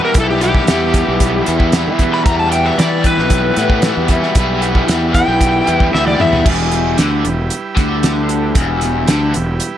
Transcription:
Already playing: E2 B2 E3 G3 B3 E4 G4 B4
0.05 A#4
0.14 B1 E2 B2 E3 G3 B3 E4, kick, closed hi-hat
0.20 A4
0.30 G4
0.41 E3 G3 B3 E4 G4, closed hi-hat
0.55 kick
0.67 E2 E3 G3 B3 E4, snare, closed hi-hat
0.94 kick, snare, closed hi-hat
1.08 B1
1.20 kick, closed hi-hat
1.46 E2 E3 G3 B3 E4, closed hi-hat
1.60 kick
1.72 E2 B2 E3 G3 B3 E4, snare, closed hi-hat
1.87 E3
1.99 E3 G3 B3 E4, kick, closed hi-hat
2.14 B5
2.26 E2 B2 E3 G3 B3 E4 A#5, kick, closed hi-hat
2.39 A5
2.52 E3 G3 B3 E4 G5, closed hi-hat
2.66 E5
2.78 E3 G3 B3 D5, snare, closed hi-hat
2.83 E4
3.04 B4, kick, closed hi-hat
3.17 B1, snare
3.30 kick, closed hi-hat
3.56 A2 E3 G3 B3 E4, closed hi-hat
3.70 kick
3.82 E2 B2 E3 G3, snare, closed hi-hat
3.86 B3 E4
3.97 E2
4.08 G3 B3 E4, kick, closed hi-hat
4.13 E3
4.23 snare
4.35 B1 E2 B2 E3 G3 B3 E4, kick, closed hi-hat
4.61 E3 G3 B3 E4, closed hi-hat
4.75 kick
4.87 E2 E3 G3 B3 E4, snare, closed hi-hat
5.14 G5, kick, closed hi-hat
5.28 B1
5.41 kick, closed hi-hat
5.67 E2 E3 G3 B3 E4, closed hi-hat
5.80 kick
5.93 D2 E2 B2 E3 G3 B3 E4 E5, snare
6.07 D5, high tom
6.19 E2 E3 G3 B3 E4 E5, mid tom
6.33 floor tom
6.44 E1 E2 G3 E4 G4 B4, kick, crash
6.72 closed hi-hat
6.97 D2 D3, snare, closed hi-hat
7.24 E1 E2, closed hi-hat
7.50 closed hi-hat
7.76 D2 D3, kick, snare, closed hi-hat
8.03 snare, closed hi-hat
8.29 closed hi-hat
8.55 E1 E2, kick, closed hi-hat
8.81 snare, closed hi-hat
9.07 D2 D3, snare, closed hi-hat
9.34 E1 E2, closed hi-hat
9.60 closed hi-hat

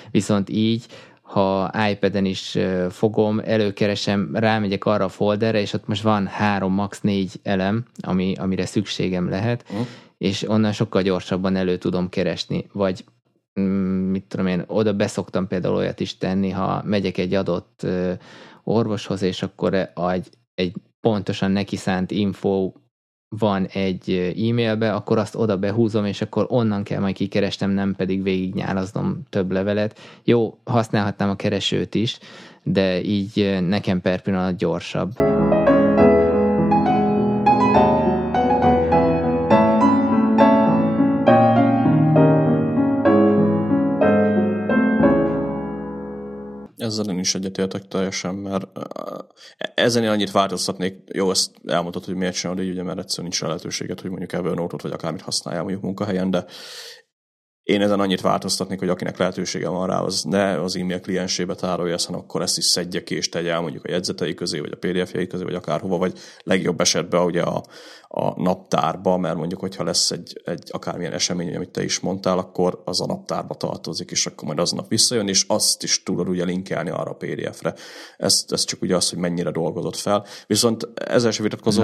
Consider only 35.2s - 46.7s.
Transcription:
Already playing: C#2 G#4 C#5 E5
35.38 E3
35.52 D#5
35.67 G#3 C#4 C#5
35.97 E2 G#4 B4 E5
36.31 G#3
36.58 E3
36.71 G#5
36.86 G#3 F#5
37.17 B2
37.46 G#3 G#5
37.60 B5
37.74 D#2 D#5 F#5 A5
38.06 F#3
38.34 B3 F#5
38.50 G#5
38.62 E2 B4 F#5
38.92 E3 B4 E5 G#5
39.24 B3
39.50 A2 C#5 E5 A5
39.81 C#4 B5
40.12 A3
40.38 C#4 C#5 E5 A5
40.67 E3
40.98 C#4
41.27 A#2 C#5 D#5 G5
41.56 C#4 F5
41.85 D#3
42.16 C#4 G4 A#4 D#5
42.46 A#3
42.77 C#4
43.05 G#2 E4 G#4 C#5
43.37 E3
43.70 C#4
44.01 G#2 A4 C5 D#5
44.36 F#3
44.69 A3 C4 C5
44.99 C#2 E3 G#3
45.03 C#4 E4 G#4 C#5

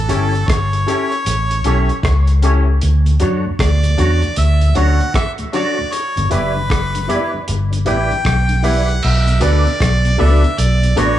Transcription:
Already playing: A4
0.08 G1 C#4 E4 G4 A4 C#5, closed hi-hat
0.35 closed hi-hat
0.48 G1 C#5, kick, cross-stick, closed hi-hat
0.73 closed hi-hat
0.86 C#4 E4 G4 A4 C#5, closed hi-hat
1.12 muted clean electric guitar stroke, closed hi-hat
1.26 A1, closed hi-hat
1.51 muted clean electric guitar stroke, closed hi-hat
1.64 B1 C#4 E4 G4 A4 C#5, closed hi-hat
1.89 closed hi-hat
2.03 C#2, kick, cross-stick, closed hi-hat
2.27 closed hi-hat
2.42 C#4 E4 G4 A4 C#5, closed hi-hat
2.67 G4 A4
2.81 D2, closed hi-hat
3.06 D2 A2, closed hi-hat
3.20 F#2 D3 F#3 C#4 D4 F#4 A4 C#5, closed hi-hat
3.45 D2 A2
3.59 D2 D5, kick, cross-stick, closed hi-hat
3.83 D2 A2, closed hi-hat
3.98 E2 D3 F#3 C#4 D4 F#4 A4 C#5, closed hi-hat
4.22 D2 A2, muted clean electric guitar stroke, closed hi-hat
4.36 D2 E5, closed hi-hat
4.61 D2 A2, closed hi-hat
4.75 D2 D3 F#3 C#4 D4 F#4 A4 C#5 F#5, closed hi-hat
5.00 D2 A2, closed hi-hat
5.14 E5, kick, cross-stick, closed hi-hat
5.38 D2 A2, closed hi-hat
5.53 D3 F#3 C#4 D4 F#4 A4 C#5 D5, closed hi-hat
5.78 D2 A2 F#4 C#5
5.92 C#5, closed hi-hat
6.17 G1 G2 D3, closed hi-hat
6.30 F#1 E3 G3 B3 E4 G4 B4 D5, closed hi-hat
6.55 G2 D3
6.70 F#1, kick, cross-stick, closed hi-hat
6.95 G2 D3, closed hi-hat
7.08 E3 G3 B3 E4 G4 B4 D5, closed hi-hat
7.32 G2 D3, muted clean electric guitar stroke
7.48 G1, closed hi-hat
7.71 G2 D3, muted clean electric guitar stroke, closed hi-hat
7.85 A1 E3 G3 B3 E4 G4 B4 D5 G5, closed hi-hat
8.10 G2 D3, closed hi-hat
8.25 B1, kick, cross-stick, closed hi-hat
8.49 G2 D3, closed hi-hat
8.62 E3 G3 B3 E4 G4 B4 D5 F#5, open hi-hat
8.88 G4 B4, closed hi-hat
9.03 B1 E5, crash
9.26 B2, closed hi-hat
9.40 D2 D3 A3 B3 D4 F#4 A4 B4 D5, closed hi-hat
9.65 B2, closed hi-hat
9.80 B1, kick, cross-stick, closed hi-hat
10.04 B2, closed hi-hat
10.18 C#2 D3 A3 B3 D4 F#4 A4 B4 D5 E5, open hi-hat
10.43 B2, muted clean electric guitar stroke, closed hi-hat
10.58 B1 D5, closed hi-hat
10.82 B2, muted clean electric guitar stroke, closed hi-hat
10.96 A1 D3 A3 B3 D4 F#4 A4 B4 C#5 D5, closed hi-hat

